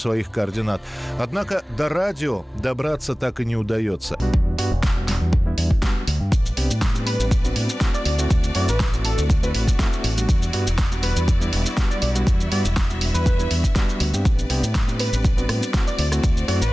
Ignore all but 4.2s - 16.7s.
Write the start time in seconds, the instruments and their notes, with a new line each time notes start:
4.21 reed electric piano G3 B3 D4 F#4
4.33 fingered electric bass E2, kick
4.58 fingered electric bass G2, reed electric piano G3 B3 D4 F#4, open hi-hat
4.71 fingered electric bass E1
4.83 kick, snare
4.96 reed electric piano G3 B3 D4 F#4
5.08 snare, open hi-hat
5.21 fingered electric bass E2
5.33 kick
5.46 reed electric piano G3 B3 D4 E4
5.57 fingered electric bass E2, open hi-hat
5.71 kick
5.82 reed electric piano G3 B3 D4 F#4, kick, snare
6.07 fingered electric bass D2, open hi-hat
6.20 fingered electric bass G2
6.31 fingered electric bass A1, string section G3 D4 B4 D5, kick, shaker
6.46 shaker
6.57 fingered electric bass C2, reed electric piano B3 C4 D4 G4, open hi-hat
6.70 fingered electric bass A2, shaker
6.82 kick, snare, shaker
6.94 reed electric piano B3 C4 D4 G4, shaker
7.06 analog synth lead B4, open hi-hat
7.19 fingered electric bass A1, shaker
7.31 kick, shaker
7.44 reed electric piano B3 C4 D4 F#4, shaker
7.56 fingered electric bass A2, open hi-hat
7.69 shaker
7.81 reed electric piano A3 C4 E4 F#4, kick, snare, shaker
7.94 analog synth lead D5, shaker
8.05 fingered electric bass D2, string section A3 F#4, analog synth lead D5, open hi-hat
8.18 reed electric piano A3 C4 E4 F#4, shaker
8.30 fingered electric bass D2, kick, shaker
8.44 shaker
8.55 fingered electric bass F#2, reed electric piano A3 C4 E4 F#4, analog synth lead D5, open hi-hat
8.68 fingered electric bass A1, analog synth lead B4, shaker
8.80 kick, snare, shaker
8.93 reed electric piano A3 C4 E4 F#4, shaker
9.05 analog synth lead A4, open hi-hat
9.18 fingered electric bass D2, shaker
9.30 kick, shaker
9.42 reed electric piano A3 C4 E4 F#4, analog synth lead B4, shaker
9.54 fingered electric bass A1, analog synth lead B4, open hi-hat
9.68 kick, shaker
9.79 reed electric piano A3 C4 E4 F#4, kick, snare, shaker
9.93 shaker
10.04 fingered electric bass A1, open hi-hat
10.17 reed electric piano G3 B3 D4 F#4, shaker
10.28 fingered electric bass E2, string section G3 E4 D5, kick, shaker
10.42 shaker
10.53 fingered electric bass G2, reed electric piano G3 B3 D4 F#4, open hi-hat
10.67 fingered electric bass E1, shaker
10.78 kick, snare, shaker
10.91 reed electric piano G3 B3 D4 F#4, shaker
11.03 analog synth lead B4, open hi-hat
11.16 fingered electric bass E2, shaker
11.28 kick, shaker
11.40 reed electric piano G3 B3 D4 E4, shaker
11.53 fingered electric bass E1, open hi-hat
11.66 shaker
11.77 reed electric piano G3 B3 D4 F#4, kick, snare, shaker
11.90 analog synth lead D5, shaker
12.01 fingered electric bass B1, analog synth lead D5, open hi-hat
12.15 reed electric piano G3 B3 D4 F#4, shaker
12.27 fingered electric bass E2, string section E5, kick, shaker
12.41 shaker
12.51 fingered electric bass G2, reed electric piano G3 B3 D4 F#4, analog synth lead D5, open hi-hat
12.64 fingered electric bass E1, shaker
12.76 kick, snare, shaker
12.90 reed electric piano G3 B3 D4 F#4, shaker
13.01 open hi-hat
13.14 fingered electric bass E2, analog synth lead B4, shaker
13.26 kick, shaker
13.39 reed electric piano G3 B3 D4 E4, shaker
13.51 fingered electric bass E2, open hi-hat
13.64 kick, shaker
13.75 reed electric piano G3 B3 D4 F#4, kick, snare, shaker
13.89 shaker
14.00 fingered electric bass D2, open hi-hat
14.13 fingered electric bass G2, reed electric piano B3 C4 D4 G4, shaker
14.25 fingered electric bass A1, string section G3 B4 D5, kick, shaker
14.39 shaker
14.50 fingered electric bass C2, reed electric piano B3 C4 D4 G4, open hi-hat
14.63 fingered electric bass A2, shaker
14.75 kick, snare, shaker
14.87 reed electric piano B3 C4 D4 G4, shaker
14.99 analog synth lead B4, open hi-hat
15.13 fingered electric bass A1, shaker
15.24 kick, shaker
15.37 reed electric piano B3 C4 D4 F#4, shaker
15.49 fingered electric bass A2, cross-stick, open hi-hat
15.63 shaker
15.74 reed electric piano A3 C4 E4 F#4, kick, snare, shaker
15.87 analog synth lead D5, shaker
15.98 fingered electric bass D2, string section A3 F#4 C5, analog synth lead D5, open hi-hat
16.11 reed electric piano A3 C4 E4 F#4, cross-stick, shaker
16.23 fingered electric bass D2, kick, shaker
16.37 shaker
16.48 fingered electric bass F#2, reed electric piano A3 C4 E4 F#4, analog synth lead D5, open hi-hat
16.61 fingered electric bass A1, analog synth lead B4, shaker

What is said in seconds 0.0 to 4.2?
своих координат. Однако до радио добраться так и не удается.